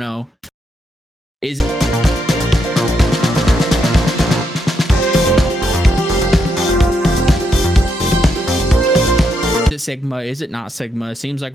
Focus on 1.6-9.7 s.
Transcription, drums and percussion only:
1.69 closed hi-hat
1.81 snare, closed hi-hat
1.94 closed hi-hat
2.04 kick, snare, closed hi-hat
2.16 closed hi-hat
2.29 snare, closed hi-hat
2.40 closed hi-hat
2.52 kick, snare, closed hi-hat
2.64 closed hi-hat
2.76 snare, closed hi-hat
2.88 closed hi-hat
2.99 kick, snare, closed hi-hat
3.12 snare, closed hi-hat
3.23 snare, closed hi-hat
3.35 snare, closed hi-hat
3.47 kick, snare, closed hi-hat
3.60 snare, closed hi-hat
3.71 snare, closed hi-hat
3.84 snare, closed hi-hat
3.94 kick, snare, closed hi-hat
4.07 snare, closed hi-hat
4.18 kick, snare, closed hi-hat
4.30 snare, closed hi-hat
4.55 snare
4.67 snare
4.79 snare
4.90 kick, closed hi-hat, crash
5.02 closed hi-hat
5.13 open hi-hat, high tom
5.26 closed hi-hat
5.38 kick, snare, closed hi-hat
5.50 closed hi-hat
5.62 open hi-hat
5.75 closed hi-hat
5.85 kick, closed hi-hat
5.98 closed hi-hat, high tom
6.09 open hi-hat
6.22 closed hi-hat
6.33 kick, snare, closed hi-hat, high tom
6.45 closed hi-hat, high tom
6.57 open hi-hat
6.69 closed hi-hat
6.80 kick, closed hi-hat
6.92 closed hi-hat
7.05 open hi-hat, high tom
7.17 closed hi-hat
7.28 kick, snare, closed hi-hat
7.40 closed hi-hat
7.52 kick, open hi-hat
7.64 closed hi-hat
7.76 kick, closed hi-hat
7.88 closed hi-hat
8.00 open hi-hat
8.11 closed hi-hat, high tom
8.24 kick, snare, closed hi-hat
8.36 closed hi-hat
8.48 open hi-hat
8.60 closed hi-hat
8.71 kick, closed hi-hat
8.83 closed hi-hat
8.95 open hi-hat, high tom
9.07 closed hi-hat
9.18 kick, snare, closed hi-hat
9.31 closed hi-hat
9.43 open hi-hat
9.54 closed hi-hat
9.66 kick, closed hi-hat

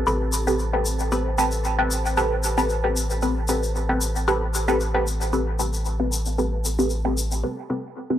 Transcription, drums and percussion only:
0.07 shaker
0.33 shaker
0.47 shaker
0.59 shaker
0.85 shaker
0.99 shaker
1.12 shaker
1.38 shaker
1.51 shaker
1.65 shaker
1.91 shaker
2.06 shaker
2.17 shaker
2.43 shaker
2.58 shaker
2.70 shaker
2.97 shaker
3.10 shaker
3.22 shaker
3.48 shaker
3.63 shaker
3.76 shaker
4.01 shaker
4.16 shaker
4.28 shaker
4.54 shaker
4.68 shaker
4.81 shaker
5.07 shaker
5.21 shaker
5.33 shaker
5.59 shaker
5.73 shaker
5.85 shaker
6.12 shaker
6.26 shaker
6.38 shaker
6.65 shaker
6.79 shaker
6.90 shaker
7.18 shaker
7.31 shaker

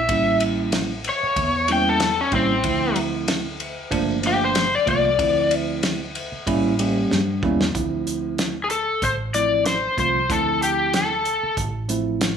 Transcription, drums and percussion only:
0.09 kick, ride
0.40 ride
0.72 snare, ride
1.04 ride
1.36 kick, ride
1.68 ride
2.00 snare, ride
2.32 kick, ride
2.64 kick, ride
2.96 ride
3.28 snare, ride
3.60 ride
3.91 kick, ride
4.23 ride
4.55 snare, ride
4.87 kick, ride
5.19 kick, ride
5.51 ride
5.83 snare, ride
6.15 ride
6.47 kick, ride
6.79 ride
7.11 snare
7.43 kick
7.61 snare
7.75 kick, closed hi-hat
8.07 closed hi-hat
8.38 snare, closed hi-hat
8.70 closed hi-hat
9.02 kick, closed hi-hat
9.34 closed hi-hat
9.66 snare, closed hi-hat
9.98 kick, closed hi-hat
10.30 kick, closed hi-hat
10.62 closed hi-hat
10.94 snare, closed hi-hat
11.25 closed hi-hat
11.57 kick, closed hi-hat
11.89 closed hi-hat
12.21 snare, closed hi-hat

